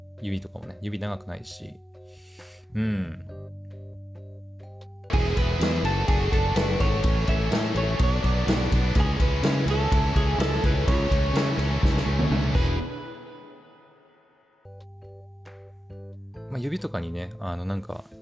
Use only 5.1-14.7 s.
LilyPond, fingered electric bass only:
\new Staff \with { instrumentName = "Fingered electric bass" } { \clef bass \time 4/4 \key e \mixolydian \tempo 4 = 125 e,,8 e,,8 e,8 fis,,8 fis,,8 fis,,8 fis,,8 gis,,8 | a,,8 a,,8 a,8 a,,8 b,,8 b,,8 b,,8 b,,8 | cis,8 cis,8 cis8 cis,8 cis,8 cis,8 cis,8 cis,8 | cis,8 cis,8 cis8 cis,8 cis,8 cis,8 cis,8 e,,8 |
r1 | }